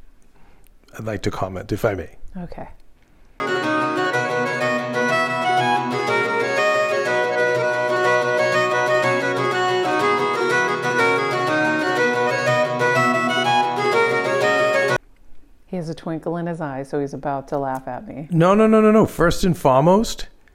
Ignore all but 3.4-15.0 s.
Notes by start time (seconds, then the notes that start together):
3.47 A#2 D#3 C#4 F#4
3.55 D#3 C#4 F#4
3.62 A#2 D#3 C#4 D#4 F#4
3.80 A#2 D#3 C#4 F#4
3.96 A#2 D#3 C#4 F#4
4.04 D#3 C#4 F#4
4.11 B2 D#3 B3 F#4 B4
4.24 C#5
4.29 B2 D#3 B3 F#4 B4
4.45 B2 D#3 B3 F#4 C#5
4.53 D#3 B3 F#4
4.60 B2 D#3 B3 F#4 D#5
4.78 B2 D#3 B3 F#4
4.93 B2 D#3 B3 F#4 B4
5.01 D#3 B3 F#4
5.08 B2 E3 B3 F#4 E5
5.26 B2 E3 B3 F#4 E5
5.41 B2 E3 B3 F#4 F#5
5.49 E3 B3 F#4
5.57 B2 E3 B3 F#4 G#5
5.75 B2 E3 B3 F#4
5.91 B2 E3 B3 F#4 G#4
5.98 E3 B3 F#4
6.07 A#2 G#3 C#4 F#4 A#4
6.24 A#2 G#3 C#4 F#4 A#4
6.40 A#2 G#3 C#4 F#4 C#5
6.47 G#3 C#4 F#4
6.56 A#2 G#3 C#4 F#4 D#5
6.73 A#2 G#3 C#4 F#4
6.89 A#2 G#3 C#4 F#4 C#5
6.96 G#3 C#4 F#4
7.05 B2 F#3 D#4 F#4 B4
7.22 B2 D#4 F#4
7.31 C#5
7.36 B2 F#3 D#4 B4
7.40 F#4
7.47 F#3 D#4 F#4
7.55 B2 F#3 D#4 F#4 A#4
7.62 B4
7.73 B2 F#3 D#4 F#4
7.88 B2 F#3 D#4 F#4
7.96 F#3 D#4 F#4
8.03 B2 F#3 D#4 F#4 B4
8.21 B2 F#3 D#4 F#4 B4
8.37 B2 F#3 D#4 F#4 C#5
8.44 F#3 D#4 F#4
8.52 B2 F#3 D#4 F#4 D#5
8.69 B2 F#3 D#4 F#4 B4
8.86 B2 F#3 D#4 F#4 D#5
8.94 F#3 D#4 F#4
9.02 B2 F#3 C#4 F#4 C#5
9.20 B2 F#3 C#4 F#4 B4
9.34 B2 F#3 C#4 G#4 A#4
9.38 F#4
9.44 F#3 C#4 F#4
9.51 B2 F#3 C#4 F#4
9.68 B2 F#3 C#4 F#4
9.83 B2 F#3 C#4 D#4 E4 F#4
9.91 F#3 C#4 F#4
9.99 G#2 E3 B3 F#4 G#4
10.17 G#2 E3 B3 F#4 G#4
10.33 G#2 E3 B3 F#4 A#4
10.41 E3 B3 F#4
10.49 G#2 E3 B3 F#4 B4
10.67 G#2 E3 B3 F#4 G#4
10.83 G#2 E3 B3 F#4 B4
10.90 E3 B3 F#4
10.98 A#2 D#3 C#4 F#4 A#4
11.16 A#2 D#3 C#4 F#4 G#4
11.31 A#2 D#3 C#4 F#4
11.39 D#3 C#4 F#4
11.47 A#2 D#3 C#4 D#4 F#4
11.65 A#2 D#3 C#4 F#4
11.79 A#2 D#3 C#4 F#4
11.87 D#3 C#4 F#4
11.95 B2 D#3 B3 F#4 B4
12.13 B2 D#3 B3 F#4 B4
12.26 B2 D#3 C#5 D#5
12.31 B3 F#4 C#5
12.38 D#3 B3 F#4
12.45 B2 D#3 B3 F#4 D#5
12.64 B2 D#3 B3 F#4
12.78 B2 D#3 B3 F#4 B4
12.87 D#3 B3 F#4
12.94 B2 E3 B3 F#4 E5
13.12 B2 E3 B3 F#4 E5
13.27 B2 E3 B3 F#4 F#5
13.37 E3 B3 F#4
13.44 B2 E3 B3 F#4 G#5
13.62 B2 E3 B3 F#4
13.76 B2 E3 B3 F#4 G#4
13.84 E3 B3 F#4
13.91 A#2 G#3 C#4 F#4 A#4
14.09 A#2 G#3 C#4 F#4 A#4
14.24 A#2 G#3 C#4 F#4 C#5
14.32 G#3 C#4 F#4
14.40 A#2 G#3 C#4 F#4 D#5
14.58 A#2 G#3 C#4 F#4 D#5
14.73 A#2 G#3 C#4 F#4 C#5
14.80 G#3 C#4 F#4
14.88 B2 F#3 D#4 F#4 B4